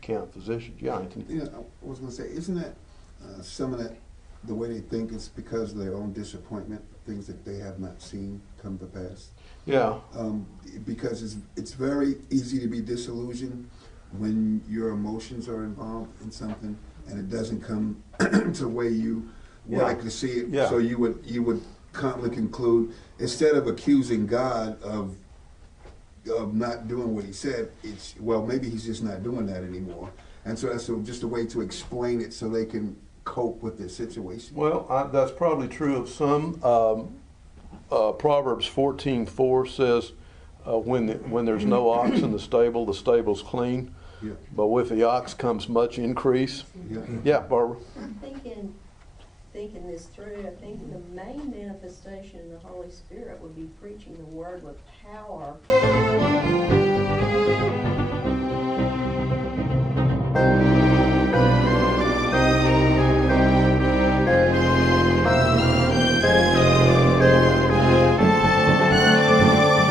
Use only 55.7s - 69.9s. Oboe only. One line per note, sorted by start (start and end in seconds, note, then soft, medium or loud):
60.60 61.35 G4 loud
61.34 61.66 B4 medium
61.67 61.99 C5 medium
62.00 62.32 D5 medium
62.34 62.68 D#5 loud
62.66 63.00 A#4 loud
62.98 63.28 G#4 medium
63.29 63.77 G4 medium
63.79 64.27 G4 medium
64.52 65.27 C5 loud
65.25 65.60 E5 loud
65.58 65.90 F5 medium
65.90 66.24 G5 loud
66.23 66.57 G#5 loud
66.55 66.88 D#5 loud
66.88 67.22 D5 medium
67.21 67.71 C5 loud
67.70 68.18 G#4 medium
68.18 68.94 A4 loud
68.92 69.15 F#5 loud
69.16 69.90 D5 loud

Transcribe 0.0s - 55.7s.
count physicians. Yeah. Yeah, I was gonna say, isn't that, uh, some of that, the way they think is because of their own disappointment, things that they have not seen come to pass? Yeah, Um, because it's, it's very easy to be disillusioned when your emotions are involved in something and it doesn't come to the way you would Yeah. like to see it. Yeah. So you would, you would calmly conclude, instead of accusing God of of not doing what he said, it's well maybe he's just not doing that anymore, and so that's a, just a way to explain it so they can cope with the situation. Well, I, that's probably true of some. Um, uh, Proverbs fourteen four says, uh, "When the, when there's no ox in the stable, the stable's clean, Yeah, but with the ox comes much increase." yeah. Yeah, Barbara. I'm thinking, thinking this through, I think the main manifestation of the Holy Spirit would be preaching the word with power.